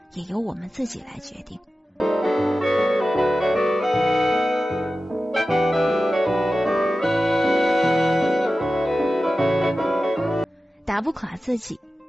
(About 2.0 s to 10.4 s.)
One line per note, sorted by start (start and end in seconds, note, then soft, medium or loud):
2.00 2.21 G3 medium
2.00 2.25 G3 soft
2.00 2.24 A3 soft
2.00 2.21 C4 medium
2.00 2.21 D#4 medium
2.00 2.25 D#4 soft
2.00 2.25 F4 medium
2.00 2.21 A4 medium
2.23 2.59 F#3 medium
2.23 2.59 B3 medium
2.23 2.59 D4 medium
2.23 2.59 A4 medium
2.38 2.71 G2 medium
2.61 2.98 B3 medium
2.61 2.98 F#4 medium
2.61 2.97 A4 medium
2.61 2.98 C#5 loud
2.78 3.03 G3 soft
2.78 3.03 A3 soft
2.78 3.03 B3 soft
2.78 3.04 F#4 medium
3.00 3.14 A3 medium
3.00 3.14 D4 medium
3.00 3.14 F#4 medium
3.00 3.14 B4 medium
3.15 3.48 D2 medium
3.15 3.48 F#3 medium
3.15 3.38 A3 medium
3.15 3.38 D4 medium
3.15 3.38 F#4 medium
3.15 3.38 B4 medium
3.40 3.53 A3 medium
3.40 3.53 D4 medium
3.40 3.53 F#4 medium
3.40 3.53 C#5 medium
3.53 3.80 G3 soft
3.53 3.80 A3 soft
3.53 3.80 B3 soft
3.53 3.77 B3 medium
3.53 3.80 F#4 soft
3.53 3.77 F#4 medium
3.53 3.77 A4 medium
3.53 3.77 D5 medium
3.80 4.96 D#4 medium
3.80 4.96 A4 medium
3.80 4.96 B4 medium
3.80 4.96 F#5 loud
3.93 4.26 B1 medium
3.93 4.26 D#3 medium
4.31 4.58 A3 soft
4.31 4.58 B3 soft
4.31 4.58 D#4 medium
4.70 5.04 F#1 medium
5.10 5.36 A3 soft
5.10 5.36 B3 soft
5.10 5.36 D#4 soft
5.34 5.41 E4 medium
5.34 5.41 A4 medium
5.34 5.40 C#5 medium
5.34 5.41 G5 medium
5.48 5.82 E2 medium
5.48 5.82 E3 medium
5.48 5.72 D4 medium
5.48 5.72 G4 medium
5.48 5.72 B4 medium
5.48 5.72 F#5 medium
5.73 6.09 D4 medium
5.73 6.09 G4 medium
5.73 6.09 B4 medium
5.73 6.09 E5 loud
5.87 6.14 G3 soft
5.87 6.14 A3 soft
5.87 6.14 D4 soft
5.87 6.14 E4 soft
5.87 6.14 F#4 medium
6.12 6.25 A3 medium
6.12 6.23 D4 medium
6.12 6.24 F#4 medium
6.12 6.25 C#5 medium
6.24 6.60 B1 medium
6.24 6.51 G3 medium
6.24 6.49 D4 medium
6.24 6.49 F#4 medium
6.24 6.51 B4 medium
6.50 6.65 A3 medium
6.50 6.65 D4 medium
6.50 6.64 F#4 medium
6.50 6.65 C#5 medium
6.65 6.92 G3 soft
6.65 6.92 A3 soft
6.65 6.97 B3 medium
6.65 6.92 D4 soft
6.65 6.92 E4 soft
6.65 6.97 F#4 medium
6.65 6.92 F#4 soft
6.65 6.97 G4 medium
6.65 6.97 D5 medium
6.99 8.44 E4 medium
6.99 8.45 B4 medium
6.99 8.45 C#5 medium
6.99 7.04 E5 medium
6.99 8.45 F#5 loud
7.03 7.37 A1 medium
7.44 7.70 G3 soft
7.44 7.70 A3 soft
7.44 7.70 B3 soft
7.44 7.70 C#4 soft
7.44 7.70 F#4 medium
7.83 8.16 E1 medium
7.83 8.16 E2 medium
8.21 8.48 G3 soft
8.21 8.48 A3 soft
8.21 8.48 B3 soft
8.21 8.48 C#4 soft
8.21 8.48 F#4 medium
8.45 8.59 G3 medium
8.45 8.60 C#4 medium
8.45 8.57 E4 medium
8.45 8.59 A4 medium
8.58 8.94 D2 medium
8.58 8.84 A3 medium
8.58 8.84 E4 medium
8.58 8.83 F#4 medium
8.58 8.84 C#5 medium
8.85 9.24 A3 medium
8.85 9.22 E4 medium
8.85 9.24 F#4 medium
8.85 9.22 B4 medium
8.99 9.25 F#3 soft
8.99 9.25 C#4 soft
8.99 9.25 D4 soft
8.99 9.25 E4 medium
9.23 9.37 G3 medium
9.23 9.36 C#4 medium
9.23 9.35 E4 medium
9.23 9.36 B4 medium
9.36 9.72 A1 medium
9.36 9.72 C#3 medium
9.36 9.60 A3 medium
9.36 9.60 E4 medium
9.36 9.60 F#4 medium
9.36 9.60 C#5 medium
9.61 9.68 A3 medium
9.61 9.68 E4 medium
9.61 9.68 F#4 medium
9.61 9.69 C#5 medium
9.76 10.04 F#3 soft
9.76 10.00 G3 medium
9.76 10.00 C#4 medium
9.76 10.04 C#4 soft
9.76 10.04 D4 soft
9.76 10.00 E4 medium
9.76 10.04 E4 medium
9.76 10.00 B4 medium
10.02 10.14 A3 medium
10.02 10.14 E4 medium
10.02 10.14 F#4 medium
10.02 10.14 C#5 medium
10.15 10.44 A1 medium
10.15 10.44 A3 medium
10.15 10.44 E4 medium
10.15 10.44 F#4 medium
10.15 10.44 D5 medium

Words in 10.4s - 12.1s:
打不垮自己，